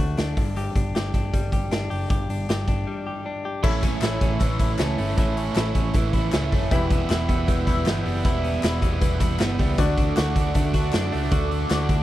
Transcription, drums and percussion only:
0.17 snare, closed hi-hat
0.37 kick, open hi-hat
0.56 closed hi-hat
0.76 kick, closed hi-hat
0.95 snare, closed hi-hat
1.14 kick, closed hi-hat
1.34 kick, closed hi-hat
1.52 kick, closed hi-hat
1.71 snare, closed hi-hat
1.91 open hi-hat
2.10 kick, closed hi-hat
2.30 closed hi-hat
2.49 snare, closed hi-hat
2.68 kick, closed hi-hat
3.63 kick, crash
3.83 kick, closed hi-hat
4.02 snare, clap, closed hi-hat
4.21 kick, closed hi-hat
4.40 kick, closed hi-hat
4.59 kick, closed hi-hat
4.78 snare, clap, closed hi-hat
4.98 open hi-hat
5.18 kick, closed hi-hat
5.37 closed hi-hat
5.55 snare, clap, closed hi-hat
5.75 kick, closed hi-hat
5.94 kick, closed hi-hat
6.13 kick, closed hi-hat
6.32 snare, clap, closed hi-hat
6.52 kick, open hi-hat
6.71 kick, closed hi-hat
6.90 kick, closed hi-hat
7.10 snare, clap, closed hi-hat
7.29 kick, closed hi-hat
7.48 kick, closed hi-hat
7.67 kick, closed hi-hat
7.86 snare, clap, closed hi-hat
8.06 open hi-hat
8.25 kick, closed hi-hat
8.44 closed hi-hat
8.63 snare, clap, closed hi-hat
8.82 kick, closed hi-hat
9.01 kick, closed hi-hat
9.20 kick, clap, closed hi-hat
9.40 snare, clap, closed hi-hat
9.59 kick, open hi-hat
9.78 kick, closed hi-hat
9.98 kick, closed hi-hat
10.16 snare, clap, closed hi-hat
10.36 kick, closed hi-hat
10.54 kick, closed hi-hat
10.74 kick, closed hi-hat
10.93 snare, clap, closed hi-hat
11.12 open hi-hat
11.32 kick, closed hi-hat
11.51 closed hi-hat
11.70 snare, clap, closed hi-hat
11.89 kick, closed hi-hat

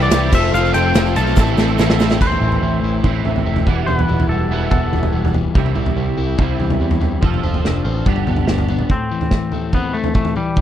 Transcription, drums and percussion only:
0.01 shaker
0.11 snare, ride, shaker
0.32 kick, crash, shaker
0.54 shaker
0.65 shaker
0.74 ride, shaker
0.95 snare, ride, shaker
1.06 shaker
1.16 ride, shaker
1.26 snare, shaker
1.36 kick, snare, shaker
1.57 snare, shaker
1.68 shaker
1.78 snare, shaker
1.90 snare
1.99 snare, shaker
2.09 snare, shaker
2.21 kick, floor tom, crash
2.32 floor tom
2.42 mid tom
2.52 floor tom
3.04 kick, floor tom
3.25 floor tom
3.36 floor tom
3.56 floor tom
3.67 kick, floor tom
3.88 floor tom
3.99 floor tom
4.09 mid tom
4.20 floor tom
4.71 kick, floor tom
4.93 floor tom
5.03 floor tom
5.25 floor tom
5.34 floor tom
5.55 kick, floor tom
5.66 floor tom
5.76 mid tom
5.86 floor tom
6.38 kick, floor tom
6.60 floor tom
6.70 floor tom
6.91 floor tom
7.01 floor tom
7.22 kick, floor tom
7.34 floor tom
7.43 floor tom
7.54 floor tom
7.65 snare
8.06 kick, floor tom
8.16 floor tom
8.27 floor tom, mid tom
8.36 floor tom
8.47 snare
8.58 floor tom
8.69 floor tom
8.79 mid tom
8.90 kick, floor tom
9.21 floor tom
9.31 kick, snare
9.52 floor tom
9.73 kick, floor tom
10.04 floor tom
10.14 kick, mid tom
10.25 floor tom
10.36 mid tom
10.56 kick, floor tom

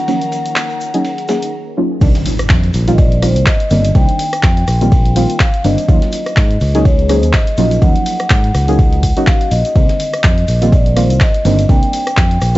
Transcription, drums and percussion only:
0.08 ride, shaker
0.21 closed hi-hat, shaker
0.32 ride, shaker
0.46 closed hi-hat, shaker
0.56 clap, ride, shaker
0.69 shaker
0.81 shaker
0.94 closed hi-hat, shaker
1.05 ride, shaker
1.18 closed hi-hat, ride, shaker
1.28 snare, ride, shaker
1.42 closed hi-hat, shaker
2.01 kick, crash, ride, shaker
2.15 snare, closed hi-hat
2.26 open hi-hat, ride, shaker
2.39 cross-stick, closed hi-hat, shaker
2.49 kick, snare, clap, ride, shaker
2.63 closed hi-hat
2.74 open hi-hat, ride, shaker
2.88 closed hi-hat, ride, shaker
2.98 kick, ride, shaker
3.12 closed hi-hat
3.22 cross-stick, open hi-hat, ride, shaker
3.36 closed hi-hat, shaker
3.46 kick, snare, clap, ride, shaker
3.60 closed hi-hat
3.70 open hi-hat, ride, shaker
3.84 closed hi-hat, ride, shaker
3.95 kick, ride, shaker
4.09 closed hi-hat
4.19 open hi-hat, ride, shaker
4.33 cross-stick, closed hi-hat, shaker
4.43 kick, snare, clap, ride, shaker
4.57 closed hi-hat
4.67 cross-stick, open hi-hat, ride, shaker
4.81 closed hi-hat, shaker
4.92 kick, ride, shaker
5.05 closed hi-hat, ride
5.16 open hi-hat, ride, shaker
5.30 closed hi-hat, shaker
5.40 kick, snare, clap, ride, shaker
5.54 closed hi-hat
5.64 open hi-hat, ride, shaker
5.78 closed hi-hat, shaker
5.88 kick, ride, shaker
6.02 snare, closed hi-hat
6.12 open hi-hat, ride, shaker
6.26 cross-stick, closed hi-hat, shaker
6.36 kick, snare, clap, ride, shaker
6.51 closed hi-hat
6.60 open hi-hat, ride, shaker
6.75 closed hi-hat, ride, shaker
6.85 kick, ride, shaker
6.99 closed hi-hat
7.09 cross-stick, open hi-hat, ride, shaker
7.23 closed hi-hat, shaker
7.33 kick, snare, clap, ride, shaker
7.47 closed hi-hat
7.57 open hi-hat, ride, shaker
7.71 closed hi-hat, ride, shaker
7.82 kick, ride, shaker
7.96 closed hi-hat
8.06 open hi-hat, ride, shaker
8.19 cross-stick, closed hi-hat, shaker
8.30 kick, snare, clap, ride, shaker
8.44 closed hi-hat
8.55 cross-stick, open hi-hat, ride, shaker
8.68 closed hi-hat, shaker
8.78 kick, ride, shaker
8.92 closed hi-hat, ride
9.03 kick, open hi-hat, ride, shaker
9.16 closed hi-hat, shaker
9.27 kick, snare, clap, ride, shaker
9.41 closed hi-hat
9.51 open hi-hat, ride, shaker
9.65 closed hi-hat, shaker
9.76 kick, ride, shaker
9.89 snare, closed hi-hat
10.00 open hi-hat, ride, shaker
10.13 cross-stick, closed hi-hat, shaker
10.24 kick, snare, clap, ride, shaker
10.38 closed hi-hat
10.48 open hi-hat, ride, shaker
10.62 closed hi-hat, ride, shaker
10.72 kick, ride, shaker
10.86 closed hi-hat
10.97 cross-stick, open hi-hat, ride, shaker
11.10 closed hi-hat, shaker
11.20 kick, snare, clap, ride, shaker
11.34 closed hi-hat
11.45 open hi-hat, ride, shaker
11.59 closed hi-hat, ride, shaker
11.69 kick, ride, shaker
11.83 closed hi-hat
11.93 open hi-hat, ride, shaker
12.07 cross-stick, closed hi-hat, shaker
12.17 kick, snare, clap, ride, shaker
12.31 closed hi-hat
12.41 cross-stick, open hi-hat, ride, shaker

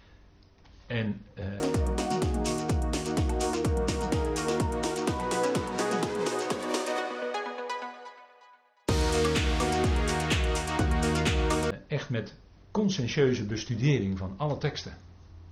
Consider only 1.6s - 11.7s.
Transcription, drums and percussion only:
1.63 snare, closed hi-hat, shekere
1.74 kick, closed hi-hat, shekere
1.86 closed hi-hat, high conga
1.98 snare, open hi-hat, shekere
2.10 closed hi-hat, mid tom, shekere
2.22 kick, snare, closed hi-hat, shekere
2.34 closed hi-hat, mid tom
2.45 open hi-hat, shekere
2.58 closed hi-hat, shekere
2.69 kick, closed hi-hat, shekere
2.82 closed hi-hat
2.93 snare, open hi-hat, shekere
3.05 closed hi-hat, shekere
3.17 kick, snare, closed hi-hat, shekere
3.29 closed hi-hat, high woodblock
3.40 open hi-hat, shekere
3.53 closed hi-hat, shekere
3.64 kick, closed hi-hat, shekere
3.77 closed hi-hat, high conga
3.88 kick, snare, open hi-hat, shekere
4.01 closed hi-hat, mid tom, shekere
4.12 kick, snare, closed hi-hat, shekere
4.25 closed hi-hat
4.36 open hi-hat, shekere
4.48 snare, closed hi-hat, shekere
4.60 kick, closed hi-hat, shekere
4.72 closed hi-hat
4.83 snare, open hi-hat, shekere
4.96 closed hi-hat, shekere
5.07 kick, snare, closed hi-hat, shekere
5.20 closed hi-hat, high woodblock
5.31 snare, open hi-hat, shekere
5.43 closed hi-hat, shekere
5.55 kick, snare, closed hi-hat, shekere
5.67 closed hi-hat, high conga
5.78 snare, open hi-hat, shekere
5.91 closed hi-hat, mid tom, shekere
6.03 kick, snare, closed hi-hat, shekere
6.15 closed hi-hat, mid tom
6.26 snare, open hi-hat, shekere
6.39 closed hi-hat, shekere
6.50 kick, snare, closed hi-hat, shekere
6.63 closed hi-hat
6.74 snare, open hi-hat, shekere
6.86 closed hi-hat, shekere
8.88 kick, closed hi-hat, crash, shekere
9.01 closed hi-hat
9.12 open hi-hat, shekere
9.25 closed hi-hat, high woodblock, shekere
9.36 kick, clap, closed hi-hat, shekere
9.60 open hi-hat, high woodblock, shekere
9.72 closed hi-hat, shekere
9.84 kick, closed hi-hat, shekere
9.96 closed hi-hat
10.08 open hi-hat, shekere
10.20 closed hi-hat, shekere
10.31 kick, clap, closed hi-hat, shekere
10.44 closed hi-hat
10.55 open hi-hat, shekere
10.68 closed hi-hat, shekere
10.79 kick, closed hi-hat, shekere
10.91 closed hi-hat
11.03 open hi-hat, shekere
11.15 closed hi-hat, shekere
11.26 kick, clap, closed hi-hat, shekere
11.50 open hi-hat, high woodblock, shekere
11.63 closed hi-hat, shekere

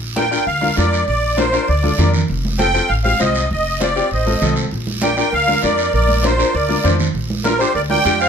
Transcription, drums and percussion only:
0.17 high conga, short guiro
0.32 short guiro
0.47 high conga, long guiro
0.62 high conga
0.77 high conga, short guiro
0.93 short guiro
1.08 high conga, long guiro
1.38 high conga, short guiro
1.52 short guiro
1.68 high conga, long guiro
1.84 high conga
1.99 high conga, low conga, short guiro
2.14 low conga, short guiro
2.28 high conga, long guiro
2.45 high conga
2.59 high conga, short guiro
2.74 short guiro
2.89 high conga, long guiro
3.05 high conga
3.20 high conga, short guiro
3.35 short guiro
3.51 high conga, long guiro
3.81 high conga, short guiro
3.96 short guiro
4.11 high conga, long guiro
4.27 high conga
4.42 high conga, low conga, short guiro
4.56 short guiro
4.71 high conga, long guiro
4.87 high conga
5.02 high conga, short guiro
5.17 short guiro
5.32 high conga, long guiro
5.49 high conga
5.63 high conga, short guiro
5.78 short guiro
5.93 high conga, long guiro
6.09 high conga
6.24 high conga, short guiro
6.40 short guiro
6.55 high conga, long guiro
6.70 high conga
6.85 high conga, low conga, short guiro
7.00 low conga, short guiro
7.15 high conga, long guiro
7.30 high conga
7.44 high conga, short guiro
7.60 short guiro
7.75 high conga, long guiro
7.90 high conga
8.05 high conga, short guiro
8.21 short guiro

